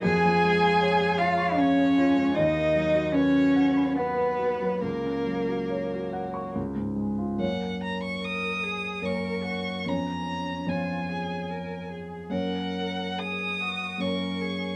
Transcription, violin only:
\new Staff \with { instrumentName = "Violin" } { \time 3/4 \key fis \major \tempo 4 = 73 gis''4. eis''8 cis''4 | dis''4 cis''4 b'4 | ais'2 r4 | fis''8 ais''16 cis'''16 dis'''4 cis'''4 |
ais''4 gis''4. r8 | fis''4 dis'''4 cis'''4 | }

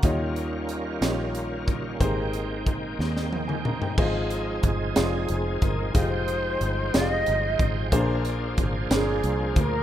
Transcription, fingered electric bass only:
\new Staff \with { instrumentName = "Fingered electric bass" } { \clef bass \time 6/8 \key aes \major \tempo 4. = 61 ees,4. bes,,4. | aes,,4. ees,4. | aes,,4 g,,8 f,,8 f,,8 g,,8 | f,,4 g,,8 f,,8 g,,8 aes,,8 |
bes,,4 aes,,8 g,,8 c,8 d,8 | }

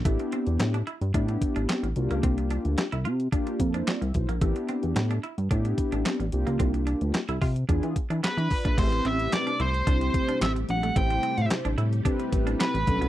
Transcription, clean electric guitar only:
\new Staff \with { instrumentName = "Clean electric guitar" } { \time 4/4 \key c \mixolydian \tempo 4 = 110 a16 r16 c'16 r8 d'16 e'16 r16 d'16 r8 d'16 c'16 r8 bes16 | c'16 r16 d'16 r8 e'16 f'16 r16 d'16 r8 d'16 c'16 r8 bes16 | a16 r16 c'16 r8 d'16 e'16 r16 d'16 r8 d'16 c'16 r8 bes16 | c'16 r16 d'16 r8 e'16 f'16 r16 d'16 r8 d'16 b16 r8 d'16 |
\key a \minor a16 r16 c'16 r8 d'16 e'16 r16 d'16 r8 d'16 c'16 r8 a16 | a16 r16 c'16 r8 d'16 e'16 r16 d'16 r8 d'16 c'16 r8 b16 | }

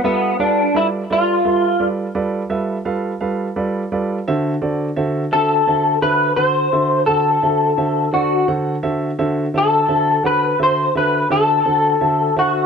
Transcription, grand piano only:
\new Staff \with { instrumentName = "Grand piano" } { \time 12/8 \key d \dorian \tempo 4. = 57 <g f' a' b' e''>8 <g f' a' b' f''>8 <g f' a' b' d''>8 <g f' a' b' d''>8 <g f' a' b' e''>8 <g f' a' b' d''>8 <g f' a' b' d''>8 <g f' a' b' e''>8 <g f' a' b' f''>8 <g f' a' b' f''>8 <g f' a' b' d''>8 <g f' a' b' d''>8 | <d fis' a' c'' e''>8 <d fis' a' c'' d''>8 <d fis' a' c'' e''>8 <d fis' a' c'' e''>8 <d fis' a' c'' e''>8 <d fis' a' c'' e''>8 <d fis' a' c'' fis''>8 <d fis' a' c'' e''>8 <d fis' a' c'' fis''>8 <d fis' a' c'' e''>8 <d fis' a' c'' e''>8 <d fis' a' c'' d''>8 | <d fis' a' c'' fis''>8 <d fis' a' c'' e''>8 <d fis' a' c'' e''>8 <d fis' a' c'' e''>8 <d fis' a' c'' e''>8 <d fis' a' c'' fis''>8 <d fis' a' c'' e''>8 <d fis' a' c'' e''>8 <d fis' a' c'' e''>8 <d fis' a' c'' fis''>8 <d fis' a' c'' e''>8 <d fis' a' c'' e''>8 | }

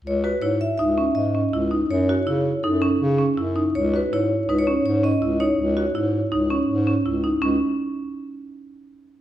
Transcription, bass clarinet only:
\new Staff \with { instrumentName = "Bass clarinet" } { \clef bass \time 5/4 \key cis \minor \tempo 4 = 163 cis,4 gis,4 cis,4 gis,4 cis,4 | fis,4 cis4 fis,4 cis4 fis,4 | cis,4 gis,4 cis,4 gis,4 cis,4 | cis,4 gis,4 cis,4 gis,4 cis,4 |
cis,8 r1 r8 | }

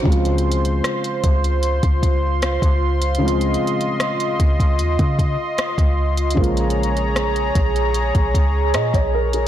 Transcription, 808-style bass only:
\new Staff \with { instrumentName = "808-style bass" } { \clef bass \time 4/4 \key des \major \tempo 4 = 76 des,4 r8 des,8. des,4 des,8.~ | des,8 r4 des,8 ees,16 des8 r8 des,8. | bes,,4. bes,,8. bes,,16 des,8 bes,16 bes,,8. | }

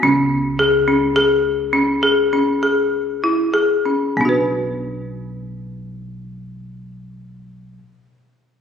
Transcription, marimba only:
\new Staff \with { instrumentName = "Marimba" } { \time 7/4 \key b \dorian \tempo 4 = 94 cis'4 gis'8 cis'8 gis'4 cis'8 gis'8 cis'8 gis'4 e'8 gis'8 cis'8 | <b d' fis' b'>1.~ <b d' fis' b'>4 | }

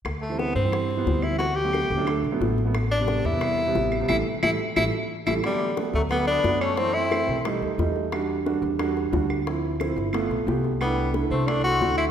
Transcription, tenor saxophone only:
\new Staff \with { instrumentName = "Tenor saxophone" } { \time 4/4 \key g \major \tempo 4 = 179 r8 a8 b8 c'2 e'8 | fis'8 g'2 r4. | r8 d'4 e'2~ e'8 | e'8 r8 e'8 r8 e'8 r4 e'8 |
g4 r8 a8 b8 d'4 cis'8 | c'8 e'4. r2 | r1 | r1 |
b4 r8 c'8 d'8 fis'4 e'8 | }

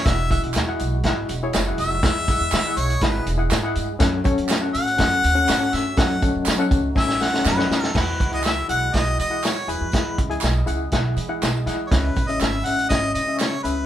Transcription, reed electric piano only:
<<
  \new Staff \with { instrumentName = "Reed electric piano" } { \time 4/4 \key e \major \tempo 4 = 122 <e' gis' fis''>8 <e' gis' fis''>8 r16 <e' gis' fis''>8 r16 <e' gis' fis''>8 r16 <e' gis' cis''>8 <e' gis' fis''>8 r16 | <e' gis' fis''>8 <e' gis' fis''>8 r16 <e' gis' fis''>8 r16 <e' gis' fis''>8 r16 <e' gis' fis''>8 <e' gis' fis''>8 r16 | <cis' a' fis''>8 <cis' a' cis''>8 r16 <cis' a' fis''>8 r16 <cis' a' fis''>8 r16 <cis' a' fis''>8 <cis' a' fis''>8 r16 | <cis' a' fis''>8 <cis' a' fis''>8 r16 <cis' a' fis''>8 r16 <cis' a' gis''>8 r16 <cis' a' fis''>8 <cis' a' fis''>8 r16 |
<e' gis' fis''>8 r16 <e' gis' fis''>8 r16 <e' gis' fis''>8 <e' gis' fis''>8 r16 <e' gis' fis''>8 r16 <e' gis' gis''>8 | <e' gis' fis''>8 r16 <e' gis' gis''>8 r16 <e' gis' fis''>8 <e' gis' fis''>8 r16 <e' gis' fis''>8 r16 <e' gis' fis''>8 | <cis' gis' e''>8 r16 <cis' gis' e''>8 r16 <cis' gis' e''>8 <cis' gis' e''>8 r16 <cis' gis' e''>8 r16 <cis' gis' e''>8 | }
  \new Staff \with { instrumentName = "Reed electric piano" } { \clef bass \time 4/4 \key e \major e4. r2 r8 | e4. r2 r8 | r1 | r1 |
e4. r2 r8 | e4. r2 r8 | cis4. r2 r8 | }
>>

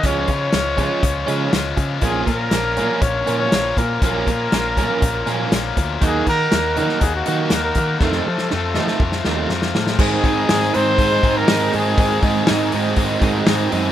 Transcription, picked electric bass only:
\new Staff \with { instrumentName = "Picked electric bass" } { \clef bass \time 4/4 \key aes \mixolydian \tempo 4 = 121 des,8 des8 des,8 des16 r16 des,8 des8 des,8 des8 | bes,,8 bes,8 bes,,8 bes,16 r16 bes,,8 bes,8 bes,,8 bes,8 | bes,,8 bes,8 bes,,8 bes,16 r16 bes,,8 bes,8 bes,,8 d,8 | ees,8 ees8 ees,8 ees16 r16 ees,8 ees8 ees,8 ees8 |
f,8 f8 f,8 f16 r16 f,8 ees,8 f,8 a,8 | aes,8 aes,8 aes,8 aes,8 aes,8 aes,8 aes,8 aes,8 | aes,8 aes,8 aes,8 aes,8 aes,8 aes,8 aes,8 ges,8 | }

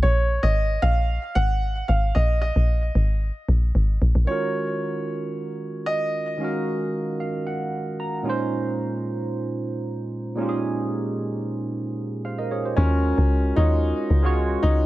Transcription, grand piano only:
\new Staff \with { instrumentName = "Grand piano" } { \time 4/4 \key ees \minor \tempo 4 = 113 des''8. ees''8. f''4 ges''4 f''8 | ees''8 ees''2. r8 | des''2. ees''4~ | ees''2.~ ees''8 r8 |
r1 | r1 | des'4. ees'4. r8 ees'8 | }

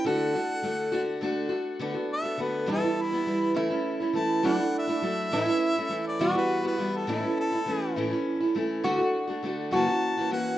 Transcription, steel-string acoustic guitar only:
\new Staff \with { instrumentName = "Steel-string acoustic guitar" } { \time 6/8 \key d \major \tempo 4. = 68 <d a d' fis'>8 <a d' fis'>8 <d a d' fis'>8 <d a d' fis'>8 <d a d' fis'>8 <a d' fis'>8 | <d a b fis'>16 <a b fis'>8 <a b fis'>16 <d a b fis'>8 <e, b, e g b e'>16 <e g b e'>8 <e g b e'>16 <e g b e'>8 | <e a cis' e'>16 <a cis' e'>8 <a cis' e'>16 <e a cis' e'>8 <fis a d' e'>16 <a d' e'>8 <a d' e'>16 <fis a d' e'>8 | <a, e a cis' e'>16 <a cis' e'>8 <a cis' e'>16 <e a cis' e'>8 <e, b, e g b fis'>16 <e g b fis'>8 <e g b fis'>16 <e g b fis'>8 |
<a, e a cis' e'>16 <a cis' e'>8 <a cis' e'>16 <e a cis' e'>8 <a, e a cis' e'>16 <a cis' e'>8 <a cis' e'>16 <e a cis' e'>8 | <d a d' fis'>16 <a d' fis'>8 <a d' fis'>16 <d a d' fis'>8 <fis, cis e ais cis' fis'>16 <e ais cis' fis'>8 <e ais cis' fis'>16 <e ais cis' fis'>8 | }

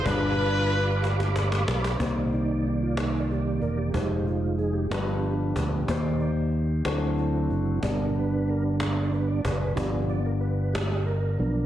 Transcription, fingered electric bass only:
\new Staff \with { instrumentName = "Fingered electric bass" } { \clef bass \time 6/8 \key c \minor \tempo 4. = 62 g,,2~ g,,8 b,,8 | c,2~ c,8 e,,8 | f,,4. g,,4 d,8 | ees,4. d,4 fis,,8 |
g,,2~ g,,8 fis,,8 | g,,2~ g,,8 b,,8 | }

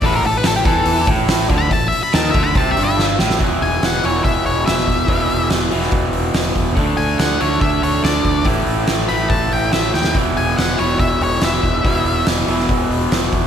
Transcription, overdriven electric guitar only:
\new Staff \with { instrumentName = "Overdriven electric guitar" } { \clef bass \time 4/4 \key a \major \tempo 4 = 142 a,8 a,8 a,8 e4 a,4 d8 | a,8 r8 dis8 d8 c8 g,4 a,8 | <e, b, e>4. <e, b, e>2~ <e, b, e>8 | <e, b, e>4. <e, b, e>2~ <e, b, e>8 |
<d a d'>4. <d a d'>2~ <d a d'>8 | <a, e a>4. <a, e a>2~ <a, e a>8 | <e, b, e>4. <e, b, e>2~ <e, b, e>8 | <e, b, e>4. <e, b, e>2~ <e, b, e>8 | }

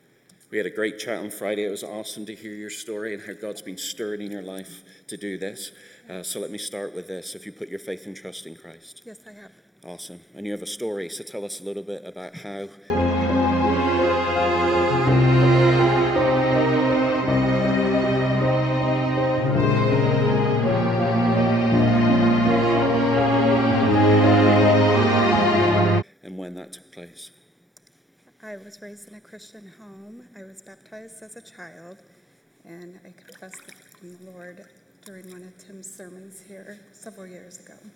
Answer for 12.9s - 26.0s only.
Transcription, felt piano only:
\new Staff \with { instrumentName = "Felt piano" } { \time 6/8 \key c \phrygian \tempo 4. = 55 <f, c''>8 c'8 aes'8 c''8 f''8 c''8 | c,8 c'8 g''8 c''8 ees''8 c''8 | c,8 c'8 g'8 c''8 ees''8 c''8 | bes,,8 des8 bes'8 des''8 f''8 des''8 |
bes,,8 des'8 bes'8 des''8 f''8 des''8 | aes,8 ees'8 ees''8 aes'8 aes''8 ees''8 | }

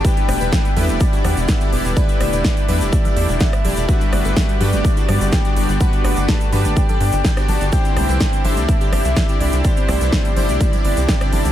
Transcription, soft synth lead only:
\new Staff \with { instrumentName = "Soft synth lead" } { \time 4/4 \key g \major \tempo 4 = 125 g''8 g''4 e''8 d''8 fis''8 e''8 b'8 | d''8 d''2~ d''8 e''4 | e''4. d''8 d''4 g''4 | fis''4 a''4 g''4 r8 a''8 |
g''8 g''4 e''4~ e''16 e''8. d''8~ | d''2. g''8 a''8 | }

